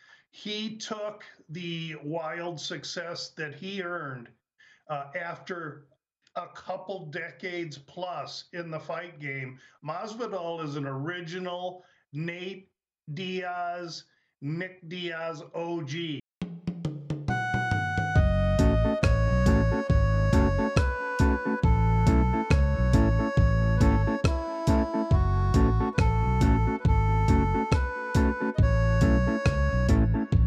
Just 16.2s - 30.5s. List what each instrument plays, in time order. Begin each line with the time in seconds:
16.42 high tom
16.67 high tom
16.85 mid tom
17.10 mid tom
17.28 melodica F#5, mid tom
17.54 mid tom
17.71 floor tom
17.97 floor tom
18.15 fretless electric bass F#1, melodica D#5, kick
18.58 fretless electric bass A1, clean electric guitar A3 C#4 F#4 A4, kick, closed hi-hat
18.85 clean electric guitar A3 C#4 F#4 A4
19.03 fretless electric bass A1, melodica C#5, kick, cross-stick
19.31 fretless electric bass B1
19.46 fretless electric bass A1, clean electric guitar A3 C#4 F#4 A4, kick, closed hi-hat
19.72 clean electric guitar A3 C#4 F#4 A4
19.89 fretless electric bass G#1, melodica C#5, kick
20.33 fretless electric bass F#1, clean electric guitar A3 C#4 F#4 A4, kick, closed hi-hat
20.59 clean electric guitar A3 C#4 F#4 A4
20.76 melodica B4, kick, cross-stick
21.19 clean electric guitar A3 C#4 F#4 A4, kick, closed hi-hat
21.45 clean electric guitar A3 C#4 F#4 A4
21.64 fretless electric bass A1, melodica A4, kick
22.07 fretless electric bass B1, clean electric guitar A3 C#4 E4 A4, kick, closed hi-hat
22.33 clean electric guitar A3 C#4 E4 A4
22.50 fretless electric bass C#2, melodica C#5, kick, cross-stick
22.78 fretless electric bass B1
22.93 fretless electric bass A1, clean electric guitar A3 C#4 E4 A4, kick, closed hi-hat
23.19 clean electric guitar A3 C#4 E4 A4
23.37 fretless electric bass A1, kick
23.77 melodica B4, kick
23.81 fretless electric bass G#1, clean electric guitar A3 C#4 E4 A4, melodica A4, closed hi-hat
24.07 clean electric guitar A3 C#4 E4 A4
24.24 melodica E4, kick, cross-stick
24.67 clean electric guitar A3 C#4 E4 A4, kick, closed hi-hat
24.94 clean electric guitar A3 C#4 E4 A4
25.11 fretless electric bass F#1, melodica F#4, kick
25.54 fretless electric bass A1, clean electric guitar A3 C#4 F#4 A4, kick, closed hi-hat
25.80 clean electric guitar A3 C#4 F#4 A4
25.94 melodica B4
25.98 fretless electric bass A1, melodica A4, kick, cross-stick
26.25 fretless electric bass B1
26.41 fretless electric bass A1, clean electric guitar A3 C#4 F#4 A4, kick, closed hi-hat
26.67 clean electric guitar A3 C#4 F#4 A4
26.80 melodica B4
26.85 fretless electric bass G#1, melodica A4, kick
27.28 fretless electric bass F#1, clean electric guitar A3 C#4 F#4 A4, kick, closed hi-hat
27.54 clean electric guitar A3 C#4 F#4 A4
27.72 melodica B4, kick, cross-stick
28.15 clean electric guitar A3 C#4 F#4 A4, kick, closed hi-hat
28.40 clean electric guitar A3 C#4 F#4 A4
28.55 melodica D#5, kick
28.60 fretless electric bass A1, melodica C#5
29.01 fretless electric bass B1, clean electric guitar A3 C#4 E4 A4, kick, closed hi-hat
29.27 clean electric guitar A3 C#4 E4 A4
29.46 fretless electric bass C#2, kick, cross-stick
29.72 fretless electric bass B1
29.89 fretless electric bass A1, clean electric guitar A3 C#4 E4 A4, kick, closed hi-hat
30.14 clean electric guitar A3 C#4 E4 A4
30.32 fretless electric bass A1, kick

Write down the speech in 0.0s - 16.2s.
He took the wild success that he earned uh, after a couple decades plus in the fight game. Masvidal is an original Nate Diaz, Nick Diaz OG